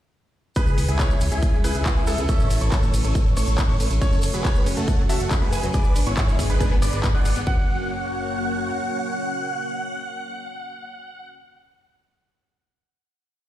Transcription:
0.56 analog synth pad G#3 C#4 E4 B4, supersaw synth G#4 B4, grand piano B4 B5, kick, closed hi-hat, shaker
0.67 analog synth bass C#2, shaker
0.78 analog synth bass C#2, open hi-hat, ride, shaker
0.88 analog synth bass C#2, supersaw synth E4 G#4, grand piano G#5, closed hi-hat, shaker
0.99 grand piano C#5, kick, cross-stick, clap, closed hi-hat, shaker
1.10 analog synth bass C#2, shaker
1.21 analog synth bass C#2, open hi-hat, ride, shaker
1.32 analog synth bass C#2, supersaw synth E4 G#4, grand piano G#5, closed hi-hat, shaker
1.42 kick, closed hi-hat, shaker
1.53 analog synth bass C#2
1.64 analog synth bass C#2, supersaw synth E4 G#4, grand piano B4 G#5, open hi-hat, ride, shaker
1.75 analog synth bass C#2, closed hi-hat, shaker
1.86 kick, clap, closed hi-hat, shaker
1.96 analog synth bass C#2, supersaw synth E4 G#4, grand piano G#5
2.07 analog synth bass C#2, grand piano A4, open hi-hat, ride, shaker
2.18 analog synth bass C#2, closed hi-hat, shaker
2.29 analog synth pad A3, supersaw synth C#5 E5, grand piano E6, kick, closed hi-hat, shaker
2.40 analog synth bass A1, shaker
2.50 analog synth bass A1, open hi-hat, ride, shaker
2.61 analog synth bass A1, supersaw synth A4 C#5, grand piano C#6, closed hi-hat, shaker
2.72 kick, cross-stick, clap, closed hi-hat, shaker
2.83 analog synth bass A1, shaker
2.94 analog synth bass A1, open hi-hat, ride, shaker
3.04 analog synth bass A1, supersaw synth A4 C#5, grand piano C#6, closed hi-hat, shaker
3.15 kick, closed hi-hat, shaker
3.26 analog synth bass A1
3.37 analog synth bass A1, supersaw synth A4 C#5, grand piano C#6, cross-stick, open hi-hat, ride, shaker
3.47 analog synth bass A1, closed hi-hat, shaker
3.58 kick, clap, closed hi-hat, shaker
3.69 analog synth bass A1, supersaw synth A4 C#5, grand piano C#6
3.80 analog synth bass A1, open hi-hat, ride, shaker
3.91 analog synth bass A1, closed hi-hat, shaker
4.01 synth pluck C#4, analog synth pad F#4 C#5, supersaw synth A4 C#5, grand piano C#5 C#6, kick, closed hi-hat, shaker
4.12 analog synth bass F#1, synth pluck A3, shaker
4.22 analog synth bass F#1, open hi-hat, ride, shaker
4.34 analog synth bass F#1, synth pluck F#3, supersaw synth G#4 B4, grand piano B5, closed hi-hat, shaker
4.45 synth pluck F#4, grand piano C#5, kick, cross-stick, clap, closed hi-hat, shaker
4.55 analog synth bass F#1, shaker
4.66 analog synth bass F#1, synth pluck C#4, open hi-hat, ride, shaker
4.77 analog synth bass F#1, synth pluck A3, supersaw synth F#4 A4, grand piano A5, closed hi-hat, shaker
4.88 kick, closed hi-hat, shaker
4.99 analog synth bass F#1, synth pluck F#3
5.09 analog synth bass F#1, synth pluck F#4, supersaw synth F#4 A4, grand piano E5 A5, open hi-hat, ride, shaker
5.20 analog synth bass F#1, closed hi-hat, shaker
5.31 synth pluck C#4, kick, clap, closed hi-hat, shaker
5.42 analog synth bass F#1, synth pluck A3, supersaw synth G#4 B4, grand piano B5
5.53 analog synth bass F#1, grand piano G#5, open hi-hat, ride, shaker
5.63 analog synth bass F#1, synth pluck F#3, closed hi-hat, shaker
5.74 analog synth pad G#3 B3 D4 B4, synth pluck G#4, supersaw synth B4 D5, grand piano D6, kick, closed hi-hat, shaker
5.84 analog synth bass G#1, shaker
5.96 analog synth bass G#1, synth pluck D4, open hi-hat, ride, shaker
6.06 analog synth bass G#1, synth pluck B3, supersaw synth E4 C#5, grand piano C#6, closed hi-hat, shaker
6.17 kick, cross-stick, clap, closed hi-hat, shaker
6.28 analog synth bass G#1, synth pluck G#3, shaker
6.39 analog synth bass G#1, synth pluck G#4, kick, open hi-hat, ride, shaker
6.50 analog synth bass G#1, supersaw synth G#4 B4, grand piano B5, closed hi-hat, shaker
6.61 synth pluck D4, kick, closed hi-hat, shaker
6.71 analog synth bass G#1, synth pluck B3
6.82 analog synth bass G#1, supersaw synth B4 D5, grand piano D6, cross-stick, open hi-hat, ride, shaker
6.93 analog synth bass G#1, synth pluck G#3, closed hi-hat, shaker
7.04 synth pluck G#3, kick, clap, closed hi-hat, shaker
7.14 analog synth bass G#1, synth pluck G#4, supersaw synth D5 F#5, grand piano F#6
7.25 analog synth bass G#1, synth pluck G#4, open hi-hat, ride, shaker
7.36 analog synth bass G#1, synth pluck B3, closed hi-hat, shaker
7.47 analog synth bass F#1, synth pluck F#3, analog synth pad A#3 C#4 F#4 C#5, supersaw synth F#5, grand piano F#5 F#6, kick

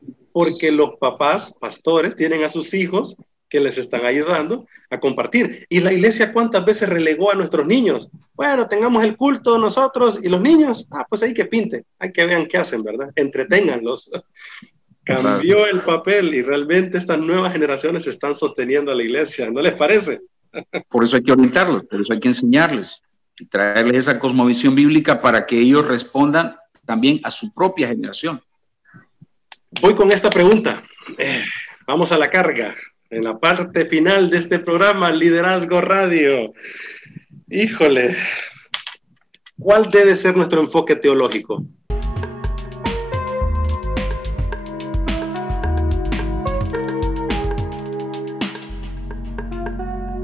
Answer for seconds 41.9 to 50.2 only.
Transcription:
Already playing: ambient pad C3 F#4
42.02 sub bass G#1, ambient pad G#3, closed hi-hat
42.16 mid tom
42.23 cross-stick
42.44 kick, cross-stick, closed hi-hat
42.58 closed hi-hat
42.72 closed hi-hat
42.84 sub bass G#1, synth keys A#4, kick, snare
43.00 closed hi-hat
43.12 synth keys C5, closed hi-hat, mid tom
43.27 closed hi-hat
43.41 sub bass D#2, kick
43.55 closed hi-hat
43.64 closed hi-hat
43.69 closed hi-hat
43.74 closed hi-hat
43.83 sub bass G#1, closed hi-hat
43.97 kick, snare
44.11 cross-stick, closed hi-hat
44.25 sub bass G#1, ambient pad C#3 E4, closed hi-hat
44.38 kick, mid tom
44.52 cross-stick
44.66 closed hi-hat
44.80 closed hi-hat
44.94 kick, closed hi-hat
45.06 sub bass G#1, synth keys E4, snare
45.22 cross-stick, closed hi-hat
45.34 synth keys F#4, closed hi-hat
45.50 kick
45.63 sub bass D#2, cross-stick
45.77 cross-stick, closed hi-hat
45.91 kick, closed hi-hat
46.05 sub bass G#1, closed hi-hat
46.12 snare
46.19 cross-stick
46.45 sub bass G#1, synth keys C#5, kick, closed hi-hat
46.61 closed hi-hat, mid tom
46.65 closed hi-hat
46.70 synth keys A#4, closed hi-hat
46.75 cross-stick, closed hi-hat
46.79 closed hi-hat
46.84 closed hi-hat
46.88 cross-stick, closed hi-hat
47.02 kick, closed hi-hat
47.16 closed hi-hat
47.28 sub bass G#1, synth keys G#4, snare
47.44 kick, closed hi-hat
47.51 cross-stick
47.58 closed hi-hat, mid tom
47.72 closed hi-hat
47.79 closed hi-hat
47.86 closed hi-hat
47.93 closed hi-hat
48.00 closed hi-hat
48.14 closed hi-hat
48.27 closed hi-hat
48.41 snare, closed hi-hat
48.48 closed hi-hat
48.55 cross-stick, closed hi-hat
48.62 closed hi-hat
48.69 sub bass F#1, ambient pad C3 G#3 A#3 F5
49.11 cross-stick
49.38 cross-stick
49.51 synth keys F4, open hi-hat
49.66 cross-stick
49.79 synth keys F#4

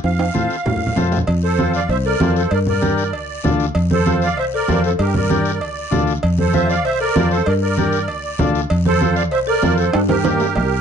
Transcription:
0.04 fingered electric bass F2, accordion F5, high conga, high timbale, long guiro
0.19 high timbale
0.34 fingered electric bass A2, transistor combo organ C4 F4 A4, high conga, short guiro
0.50 short guiro
0.66 fingered electric bass A2, low conga, low timbale, long guiro
0.76 low conga
0.87 low conga
0.96 fingered electric bass F2, transistor combo organ C4 F4 A4, low conga, low timbale, short guiro
1.12 low timbale, short guiro
1.17 low conga
1.27 fingered electric bass F2, cowbell, long guiro
1.43 marimba A4, accordion A4 C5
1.59 transistor combo organ C4 F4 A4, high conga, short guiro
1.74 marimba D5, accordion D5 F5, short guiro
1.89 fingered electric bass C2, marimba C5, accordion C5 E5, cowbell, long guiro
2.05 marimba A4, accordion A#4 D5
2.20 fingered electric bass F2, transistor combo organ C4 F4 A4, high conga, low timbale, short guiro
2.36 marimba A4, accordion A4 C5, short guiro
2.51 fingered electric bass G2, marimba A#4, accordion A#4 D5, cowbell, long guiro
2.67 marimba A#4, accordion A#4 D5, low conga
2.81 transistor combo organ D4 G4 A#4, high conga, short guiro
2.98 short guiro
3.13 fingered electric bass D2, cowbell, long guiro
3.44 fingered electric bass D2, transistor combo organ D4 F4 A4, high conga, low conga, low timbale, short guiro
3.60 short guiro
3.75 fingered electric bass F2, cowbell, long guiro
3.91 marimba A4, accordion A4 C5, high conga
4.06 transistor combo organ C4 F4 A4, high conga, short guiro
4.22 marimba D5, accordion D5 F5, short guiro
4.37 fingered electric bass C2, accordion C5 E5, marimba C5, cowbell, long guiro
4.54 marimba A4, accordion A#4 D5
4.68 fingered electric bass F2, transistor combo organ C4 F4 A4, high conga, low timbale, short guiro
4.84 accordion A4 C5, marimba A4, short guiro
4.99 fingered electric bass G2, accordion G4 A#4, marimba G4, cowbell, long guiro
5.15 accordion A#4 D5, marimba A#4, high conga, low conga
5.30 transistor combo organ D4 G4 A#4, high conga, short guiro
5.45 short guiro
5.61 fingered electric bass D2, cowbell, long guiro
5.91 fingered electric bass D2, transistor combo organ D4 F4 A4, high conga, low conga, short guiro
6.07 short guiro
6.23 fingered electric bass F2, cowbell, long guiro
6.38 marimba A4, accordion A4 C5, high conga
6.53 transistor combo organ C4 F4 A4, marimba C5, accordion C5 E5, high conga, short guiro
6.69 accordion D5 F5, marimba D5, short guiro
6.85 fingered electric bass C2, accordion C5 E5, marimba C5, cowbell, long guiro
7.00 marimba A4, accordion A#4 D5
7.15 fingered electric bass F2, transistor combo organ C4 F4 A4, high conga, low timbale, short guiro
7.31 marimba A4, accordion A4 C5, short guiro
7.46 fingered electric bass G2, marimba A#4, accordion A#4 D5, cowbell, long guiro
7.62 accordion A#4 D5, marimba A#4
7.77 transistor combo organ D4 G4 A#4, high conga, short guiro
7.93 short guiro
8.08 fingered electric bass D2, cowbell, long guiro
8.39 fingered electric bass D2, transistor combo organ D4 F4 A4, high conga, low conga, low timbale, short guiro
8.55 short guiro
8.70 fingered electric bass F2, cowbell, long guiro
8.85 marimba A4, accordion A4 C5, high conga
9.01 transistor combo organ C4 F4 A4, high conga, short guiro
9.16 marimba D5, accordion D5 F5, short guiro
9.31 fingered electric bass C2, marimba C5, accordion C5 E5, cowbell, long guiro
9.47 marimba A4, accordion A#4 D5
9.62 fingered electric bass F2, transistor combo organ C4 F4 A4, high conga, low timbale, short guiro
9.77 marimba A4, accordion A4 C5, short guiro
9.92 fingered electric bass G2, marimba D4, accordion D4 A4, cowbell, high timbale, long guiro
10.08 marimba G4, accordion G4 A#4, high conga, high timbale
10.24 transistor combo organ A#3 D4 G4, high conga, high timbale, short guiro
10.40 low timbale, short guiro
10.55 fingered electric bass C2, cowbell, low timbale, long guiro

